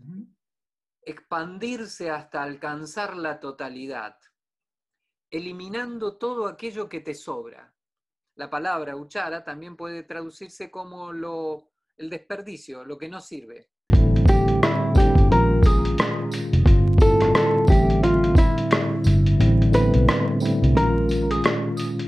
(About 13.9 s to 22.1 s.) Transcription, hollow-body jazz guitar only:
14.29 14.59 G4 medium
14.64 14.94 E4 medium
14.97 15.27 G4 medium
15.32 15.66 A#4 medium
15.66 16.63 G#4 medium
17.02 17.32 A4 medium
17.36 17.66 A4 medium
17.70 18.00 G4 medium
18.04 18.34 F4 medium
18.38 19.36 E4 medium
19.75 20.25 B4 medium
20.77 21.31 A#4 medium
21.31 21.43 G#4 medium

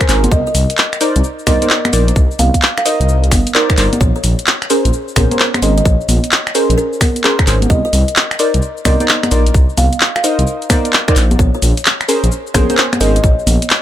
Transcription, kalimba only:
0.32 0.41 D#5 medium
0.47 0.52 D#5 medium
1.47 1.92 D#5 loud
2.39 2.56 F5 medium
2.78 2.84 F5 medium
2.86 3.52 D#5 medium
4.01 4.11 C#5 medium
4.16 4.21 C#5 medium
5.16 5.61 C#5 medium
5.62 5.72 D#5 medium
5.78 5.83 D#5 medium
5.86 6.02 C#5 medium
6.78 7.24 A#4 medium
7.70 7.80 D#5 medium
7.85 7.90 D#5 medium
8.85 9.30 D#5 loud
9.78 9.94 F5 loud
10.16 10.22 F5 medium
10.24 10.90 D#5 medium
11.40 11.49 C#5 medium
11.55 11.60 C#5 medium
12.54 12.99 C#5 medium
13.01 13.10 D#5 medium
13.16 13.21 D#5 medium
13.24 13.40 C#5 medium

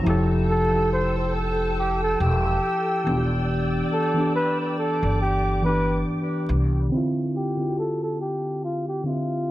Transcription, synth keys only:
0.03 0.65 F3 loud
0.03 0.66 E4 loud
0.07 0.67 G4 loud
0.07 0.69 A4 loud
0.70 2.25 F3 medium
0.70 2.26 E4 medium
0.75 2.28 G4 medium
0.75 2.29 A4 medium
3.04 4.04 E3 medium
3.04 4.05 B3 medium
3.08 4.06 D4 medium
3.08 3.15 F4 medium
3.17 4.11 G4 medium
4.14 5.50 E3 medium
4.14 5.51 B3 medium
4.18 5.52 D4 medium
4.18 5.53 G4 medium
5.62 6.81 E3 medium
5.62 6.82 B3 medium
5.67 6.84 D4 medium
5.67 6.85 G4 medium
6.89 7.51 D3 medium
6.89 7.53 C4 medium
6.94 7.54 E4 medium
6.94 7.55 F4 loud
7.57 8.93 D3 medium
7.57 8.94 C4 medium
7.61 8.95 E4 medium
7.61 7.66 F#4 medium
7.70 9.00 G4 medium
9.04 9.51 D3 medium
9.04 9.51 C4 medium
9.08 9.51 F4 medium
9.08 9.51 E5 medium

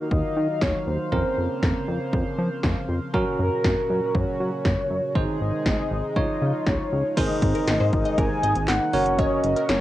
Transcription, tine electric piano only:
0.00 1.08 D#4 medium
0.00 1.08 F4 medium
0.00 1.08 F#4 medium
1.12 3.10 C4 medium
1.12 3.10 C#4 medium
1.12 3.10 A#4 medium
3.14 5.11 C#4 medium
3.14 5.11 F#4 medium
3.14 5.11 A#4 medium
5.15 6.14 D#4 medium
5.15 6.14 G#4 medium
5.15 6.14 C5 medium
6.16 7.15 D#4 medium
6.16 7.15 F4 medium
6.16 7.15 C#5 medium
7.17 8.90 D#4 medium
7.17 8.90 G#4 medium
7.17 8.90 A#4 medium
7.17 8.90 C5 medium
8.94 9.80 C#4 medium
8.94 9.80 F#4 medium
8.94 9.80 A#4 medium
8.94 9.80 C#5 medium

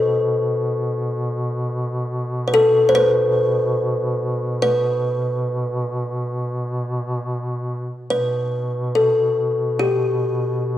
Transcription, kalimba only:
0.00 0.48 A4 medium
2.47 2.54 B4 medium
2.54 2.89 A4 medium
2.89 2.95 C5 medium
2.95 4.61 B4 loud
4.62 7.18 B4 medium
8.10 8.98 B4 medium
8.95 9.83 A4 medium
9.80 10.77 G4 medium

